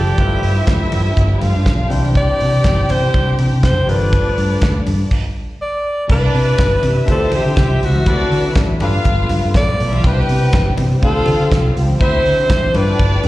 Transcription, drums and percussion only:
0.07 high conga medium
0.18 kick loud
0.18 closed hi-hat medium
0.43 open hi-hat medium
0.67 kick loud
0.67 snare loud
0.67 closed hi-hat medium
0.67 high conga medium
0.92 open hi-hat medium
0.92 muted conga medium
1.16 kick loud
1.16 closed hi-hat medium
1.16 muted conga soft
1.41 open hi-hat medium
1.41 muted conga medium
1.66 kick loud
1.66 snare medium
1.66 closed hi-hat medium
1.66 high conga medium
1.90 open hi-hat medium
1.90 high conga medium
2.05 high conga medium
2.15 kick loud
2.15 closed hi-hat medium
2.40 open hi-hat medium
2.64 kick loud
2.64 snare loud
2.64 closed hi-hat medium
2.64 high conga medium
2.89 open hi-hat medium
2.89 muted conga medium
3.14 kick loud
3.14 closed hi-hat medium
3.14 muted conga soft
3.39 open hi-hat medium
3.39 muted conga medium
3.63 kick loud
3.63 snare loud
3.63 closed hi-hat medium
3.63 high conga medium
3.87 open hi-hat medium
3.87 high conga medium
4.02 high conga medium
4.13 kick loud
4.13 closed hi-hat medium
4.38 open hi-hat medium
4.62 kick loud
4.62 snare loud
4.62 closed hi-hat medium
4.62 high conga medium
4.86 open hi-hat medium
4.86 muted conga medium
5.11 kick loud
5.11 crash medium
6.10 kick loud
6.10 crash medium
6.35 open hi-hat medium
6.58 kick loud
6.58 snare loud
6.58 closed hi-hat medium
6.58 high conga medium
6.83 open hi-hat medium
6.83 muted conga medium
7.07 kick loud
7.07 closed hi-hat medium
7.07 muted conga soft
7.32 open hi-hat medium
7.32 muted conga medium
7.56 kick loud
7.56 snare loud
7.56 closed hi-hat medium
7.56 high conga medium
7.83 open hi-hat medium
7.96 high conga medium
8.06 kick loud
8.06 closed hi-hat medium
8.32 open hi-hat medium
8.55 kick loud
8.55 snare loud
8.55 closed hi-hat medium
8.55 high conga medium
8.80 open hi-hat medium
8.80 muted conga medium
9.04 kick loud
9.04 closed hi-hat medium
9.04 muted conga soft
9.29 open hi-hat medium
9.29 muted conga medium
9.29 low conga medium
9.54 kick loud
9.54 snare loud
9.54 closed hi-hat medium
9.54 high conga medium
9.80 open hi-hat medium
9.93 high conga medium
10.04 kick loud
10.04 closed hi-hat medium
10.29 open hi-hat medium
10.53 kick loud
10.53 snare loud
10.53 closed hi-hat medium
10.53 high conga medium
10.78 open hi-hat medium
10.78 muted conga medium
11.03 kick loud
11.03 closed hi-hat medium
11.26 open hi-hat medium
11.26 muted conga medium
11.51 kick loud
11.51 snare loud
11.51 closed hi-hat medium
11.51 high conga medium
11.77 open hi-hat medium
11.90 high conga medium
12.01 kick loud
12.01 closed hi-hat medium
12.26 open hi-hat medium
12.50 kick loud
12.50 snare loud
12.50 closed hi-hat medium
12.50 high conga medium
12.74 open hi-hat medium
12.74 muted conga medium
12.99 kick loud
12.99 closed hi-hat medium
12.99 muted conga soft
13.24 open hi-hat medium
13.24 muted conga medium
13.24 low conga medium

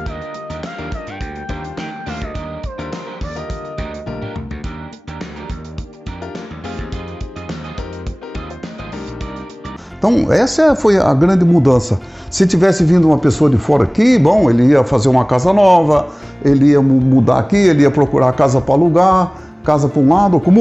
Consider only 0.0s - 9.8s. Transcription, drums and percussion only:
0.06 kick loud
0.06 closed hi-hat loud
0.22 closed hi-hat soft
0.34 closed hi-hat medium
0.34 muted conga soft
0.50 closed hi-hat medium
0.63 snare loud
0.63 clap loud
0.63 high conga medium
0.78 closed hi-hat soft
0.92 kick medium
0.92 closed hi-hat medium
1.07 closed hi-hat medium
1.21 kick loud
1.21 closed hi-hat loud
1.21 muted conga medium
1.35 closed hi-hat soft
1.49 kick loud
1.49 closed hi-hat medium
1.49 muted conga medium
1.49 low conga medium
1.64 closed hi-hat medium
1.77 snare loud
1.77 clap medium
1.77 high conga medium
2.06 open hi-hat medium
2.06 high conga medium
2.22 kick medium
2.22 closed hi-hat medium
2.35 kick loud
2.35 closed hi-hat loud
2.63 kick loud
2.63 closed hi-hat medium
2.63 muted conga soft
2.80 closed hi-hat soft
2.92 snare loud
2.92 clap loud
2.92 high conga medium
3.21 kick medium
3.21 open hi-hat medium
3.36 closed hi-hat medium
3.50 kick loud
3.50 closed hi-hat loud
3.50 muted conga medium
3.50 low conga medium
3.65 closed hi-hat soft
3.78 kick loud
3.78 closed hi-hat medium
3.78 muted conga medium
3.78 low conga medium
3.94 closed hi-hat medium
4.06 high tom medium
4.06 high conga medium
4.22 mid tom medium
4.36 mid tom loud
4.36 high conga medium
4.50 floor tom medium
4.50 high conga soft
4.64 kick loud
4.64 closed hi-hat loud
4.92 closed hi-hat medium
4.92 muted conga soft
5.08 closed hi-hat soft
5.21 snare loud
5.21 clap loud
5.21 high conga medium
5.36 closed hi-hat soft
5.50 kick medium
5.50 closed hi-hat medium
5.65 closed hi-hat medium
5.78 kick loud
5.78 closed hi-hat loud
5.78 muted conga medium
5.93 closed hi-hat soft
6.06 kick medium
6.06 closed hi-hat medium
6.06 muted conga medium
6.22 closed hi-hat medium
6.35 snare loud
6.35 clap medium
6.35 high conga medium
6.64 open hi-hat medium
6.64 high conga medium
6.79 kick medium
6.79 closed hi-hat soft
6.92 kick loud
6.92 closed hi-hat loud
7.08 closed hi-hat soft
7.21 kick medium
7.21 closed hi-hat medium
7.21 muted conga soft
7.36 closed hi-hat soft
7.49 snare loud
7.49 clap loud
7.49 high conga medium
7.64 closed hi-hat soft
7.78 kick medium
7.78 closed hi-hat medium
7.93 closed hi-hat medium
8.07 kick loud
8.07 closed hi-hat loud
8.07 muted conga medium
8.35 kick medium
8.35 closed hi-hat medium
8.35 muted conga medium
8.35 low conga medium
8.50 closed hi-hat medium
8.63 snare loud
8.63 clap medium
8.63 high conga medium
8.78 closed hi-hat soft
8.92 open hi-hat medium
8.92 high conga medium
9.07 closed hi-hat soft
9.21 kick loud
9.21 closed hi-hat loud
9.36 closed hi-hat soft
9.49 closed hi-hat medium
9.49 muted conga soft
9.65 closed hi-hat soft

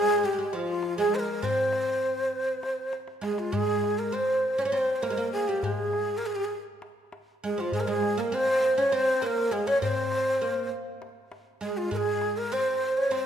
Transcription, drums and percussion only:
0.23 darbuka ka soft
0.53 darbuka tek medium
0.83 darbuka tek medium
1.13 darbuka ka soft
1.43 darbuka dum medium
1.72 darbuka tek medium
2.03 darbuka ka soft
2.33 darbuka ka soft
2.63 darbuka tek medium
2.93 darbuka tek medium
3.08 darbuka ka medium
3.23 darbuka tek medium
3.38 darbuka ka medium
3.53 darbuka dum medium
3.84 darbuka tek medium
4.14 darbuka ka soft
4.44 darbuka ka soft
4.74 darbuka tek medium
5.03 darbuka tek medium
5.63 darbuka dum medium
5.93 darbuka tek medium
6.23 darbuka ka soft
6.53 darbuka ka soft
6.82 darbuka tek medium
7.12 darbuka tek medium
7.72 darbuka dum medium
8.02 darbuka tek medium
8.32 darbuka ka soft
8.62 darbuka ka soft
8.92 darbuka tek medium
9.22 darbuka tek medium
9.82 darbuka dum medium
10.12 darbuka tek medium
10.72 darbuka ka soft
11.02 darbuka tek medium
11.32 darbuka tek medium
11.62 darbuka ka soft
11.92 darbuka dum medium
12.21 darbuka tek medium
12.51 darbuka ka soft
12.81 darbuka ka soft
13.11 darbuka tek medium

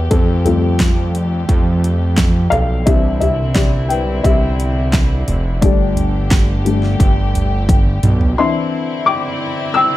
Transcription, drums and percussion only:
0.11 kick medium
0.11 closed hi-hat medium
0.45 closed hi-hat medium
0.45 floor tom medium
0.80 kick loud
0.80 snare loud
0.80 clap medium
0.80 closed hi-hat medium
1.15 closed hi-hat medium
1.49 kick medium
1.49 closed hi-hat medium
1.84 closed hi-hat medium
2.18 kick loud
2.18 snare loud
2.18 clap medium
2.18 closed hi-hat medium
2.52 closed hi-hat medium
2.52 floor tom medium
2.87 kick loud
2.87 closed hi-hat medium
3.21 closed hi-hat medium
3.21 floor tom medium
3.56 kick loud
3.56 snare loud
3.56 clap medium
3.56 closed hi-hat medium
3.90 closed hi-hat medium
4.24 kick medium
4.24 closed hi-hat medium
4.60 closed hi-hat medium
4.93 kick medium
4.93 snare loud
4.93 clap medium
4.93 closed hi-hat medium
5.28 closed hi-hat medium
5.28 floor tom medium
5.62 kick loud
5.62 closed hi-hat medium
5.97 closed hi-hat medium
5.97 floor tom medium
6.31 kick loud
6.31 snare loud
6.31 clap medium
6.31 closed hi-hat medium
6.66 closed hi-hat medium
6.83 snare soft
7.00 kick medium
7.00 closed hi-hat medium
7.35 closed hi-hat medium
7.35 floor tom medium
7.69 kick medium
7.69 closed hi-hat medium
7.69 high tom medium
8.03 closed hi-hat medium
8.03 mid tom medium
8.21 floor tom medium

